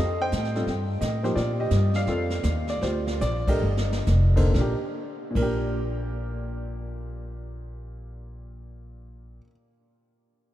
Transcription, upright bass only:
Already playing: F2
0.32 A2
0.67 G2
1.01 A2
1.36 A#2
1.71 G2
2.07 F2
2.44 D#2
2.81 D2
3.21 A#1
3.62 G1
4.07 F1
4.54 A#1
5.35 A#1

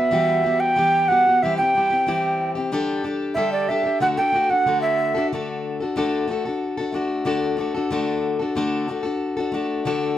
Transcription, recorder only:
Already playing: E5
0.60 G5
1.08 F#5
1.43 E5
1.57 G5
3.34 E5
3.52 D5
3.69 E5
4.01 F#5
4.17 G5
4.50 F#5
4.82 E5

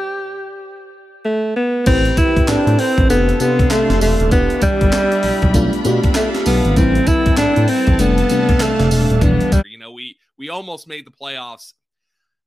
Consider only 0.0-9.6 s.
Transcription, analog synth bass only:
1.86 A1
2.37 A2
2.48 A2
2.66 A2
2.98 A1
3.09 F1
3.89 F1
4.01 E1
4.20 D#1
4.31 E1
4.81 G1
5.23 B1
5.42 B1
5.54 B1
5.85 B2
6.46 B1
6.65 G#1
6.76 A1
7.26 A2
7.38 A2
7.57 A2
7.87 A1
7.99 F1
8.79 F1
8.91 E1
9.10 D#1
9.21 E1

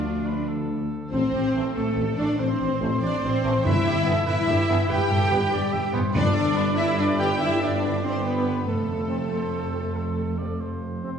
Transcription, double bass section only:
Already playing: D2
1.12 A1
1.32 A1
1.54 A1
1.75 A1
1.96 A1
2.18 A1
2.38 A1
2.61 A1
2.81 A1
3.03 A1
3.24 A1
3.44 A1
3.64 G2
3.85 G2
4.05 G2
4.26 G2
4.47 G2
4.68 G2
4.89 G2
5.10 G2
5.31 G2
5.52 G2
5.72 G2
5.94 G2
6.14 G2
8.68 F2

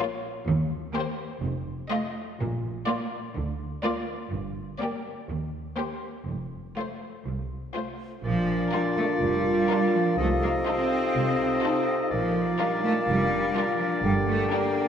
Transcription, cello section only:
0.47 D#2
1.43 F2
2.39 A#2
3.35 D3
4.32 G2
5.29 D#2
6.27 F2
7.26 C2
8.25 F3
8.73 G3
8.97 A3
9.22 G3
9.94 F3
10.18 A3
10.42 A#3
10.67 C4
12.11 F3
12.59 G3
12.83 A3
13.08 G3
13.79 F3
14.03 G3
14.27 A3
14.51 A#3

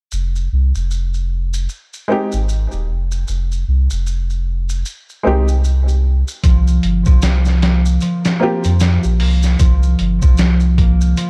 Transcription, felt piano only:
2.08 G#3 C4 D#4 G4
5.23 G#3 C4 D#4 G4
8.40 A#3 C4 F4 G4

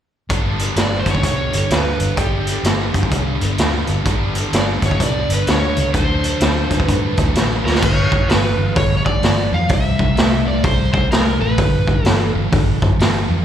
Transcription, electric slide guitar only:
0.81 D5
1.00 C5
1.10 C#5
1.73 B4
2.18 G4
4.56 D5
4.86 C#5
5.03 D5
5.34 B4
5.49 C#5
5.93 C5
6.82 B4
7.65 A#4
7.84 C#5
8.29 B4
8.77 C#5
8.97 C#5
9.05 D5
9.54 F5
9.73 E5
10.48 D5
10.64 C5
10.93 C5
11.11 A#4
11.41 B4
12.05 A4

